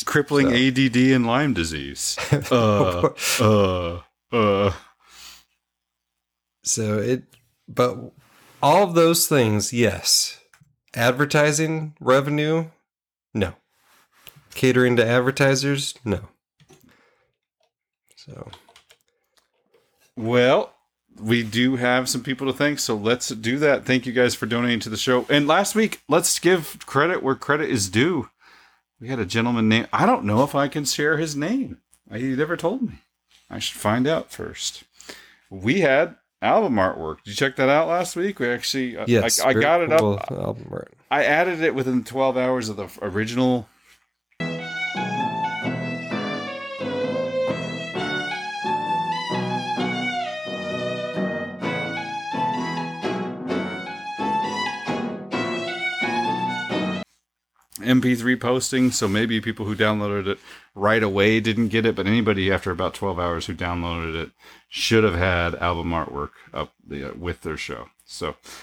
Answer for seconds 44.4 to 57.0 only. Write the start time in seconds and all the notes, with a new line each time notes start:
Already playing: E5
44.61 F#5
44.94 B1 B2 D#3 G#3 B3 E4 G#5
45.17 A1 A2 C3 E3 A3 E4 A5
45.44 F#5
45.63 E1 E2 C3 E3 A3 E4 E5
46.10 G#1 G#2 D3 G#3 B3 E4 D5
46.47 C#5
46.80 G#1 G#2 D3 G#3 B3 E4 B4
47.02 A1 A2 C3 A3 B3 E4 C5
47.28 C5
47.48 E1 E2 C3 A3 B3 E4 E5
47.94 D2 D3 F#3 A3 F#4 F#5
48.31 G#5
48.63 A1 A2 D3 F#3 A3 F#4 A5
48.85 E2 E3 F#3 B3 F#4
49.11 B5
49.30 B1 B2 E3 F#3 B3 F#4
49.34 G#5
49.77 B1 B2 D#3 F#3 B3 F#4 F#5
50.25 D#5
50.46 F#1 F#2 D#3 F#3 B3 F#4
50.63 A#4
50.69 B1 B2 D#3 F#3 B3 F#4 B4
51.15 F#1 F#2 D#3 F#3 B3 F#4 D#5
51.62 A1 A2 C#3 A3 B3 C#4 E4 A4 B4 F#5
51.97 G#5
52.31 E1 E2 C#3 A3 B3 C#4 E4 A4 B4 A5
52.53 E2 E3 G#3 B3 E4 F#4 G#4 B5
52.57 F#4
52.77 G#5
53.03 B1 B2 E3 G#3 B3 E4 F#4 G#4
53.35 D#2
53.39 E2
53.45 F2 E4 F#4
53.49 F#1 F#2 E3 F#3 A3 C#4 F#4 A4 F#5
53.86 G#5
54.17 C#2 C#3 E3 A3 C#4 E4 F#4 A4 A5
54.40 G#1 G#2 D#3 G#3 B3 F#4 G#4 B5
54.66 G#5
54.86 D#1 D#2 D#3 G#3 B3 F#4 G#4
55.31 A#1 A#2 E3 A#3 C#4 E4 F#4 E5
55.67 F#5
56.00 A#1 A#2 E3 A#3 C#4 E4 F#4 G#5
56.24 B1 B2 D#3 A3 B3 D#4 F#4 A4 A5
56.49 F#5
56.70 F#1 F#2 D#3 A3 B3 D#4 F#4 A4 D#5
56.95 E5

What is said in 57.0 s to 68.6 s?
MP3 posting, so maybe people who downloaded it right away didn't get it, but anybody after about 12 hours who downloaded it should have had album artwork up the, uh, with their show. So